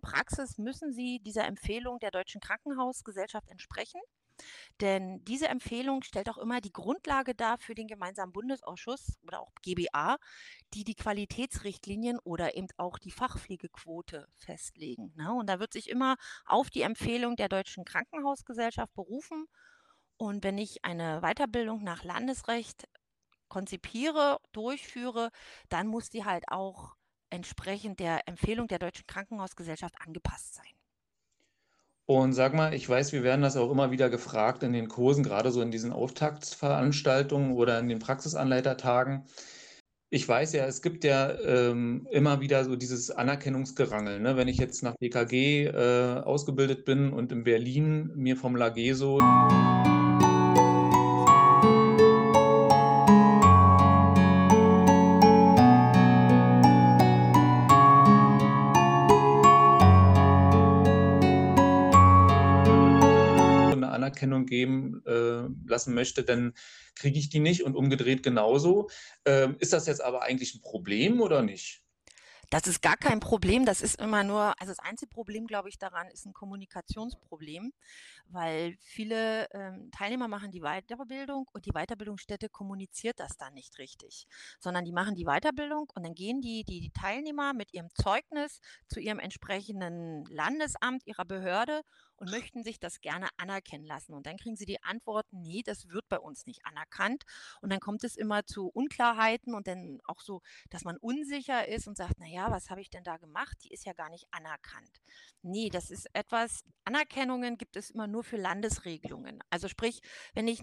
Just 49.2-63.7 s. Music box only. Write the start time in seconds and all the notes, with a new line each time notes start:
Already playing: C#6
50.23 A5
50.58 A5
50.94 B5
51.27 C#6
52.35 A5
52.70 G#5
53.08 B5
53.42 C#6
54.50 A5
54.88 A5
55.22 G#5
55.58 F#5
56.63 G#5
57.00 F#5
57.34 B5
57.69 C#6
58.75 A5
59.10 B5
59.44 C#6
59.81 F#5
61.58 B5
61.94 C#6
63.02 A5
63.39 A5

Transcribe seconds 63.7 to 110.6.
eine Anerkennung geben äh, lassen möchte, dann kriege ich die nicht und umgedreht genauso. Ähm, ist das jetzt aber eigentlich ein Problem oder nicht? Das ist gar kein Problem. Das ist immer nur, also das einzige Problem, glaube ich, daran ist ein Kommunikationsproblem, weil viele ähm, Teilnehmer machen die Weiterbildung und die Weiterbildungsstätte kommuniziert das dann nicht richtig, sondern die machen die Weiterbildung und dann gehen die, die, die Teilnehmer mit ihrem Zeugnis zu ihrem entsprechenden Landesamt ihrer Behörde und möchten sich das gerne anerkennen lassen. Und dann kriegen sie die Antwort, nee, das wird bei uns nicht anerkannt. Und dann kommt es immer zu Unklarheiten und dann auch so, dass man unsicher ist und sagt, naja, was habe ich denn da gemacht? Die ist ja gar nicht anerkannt. Nee, das ist etwas, Anerkennungen gibt es immer nur für Landesregelungen. Also sprich, wenn ich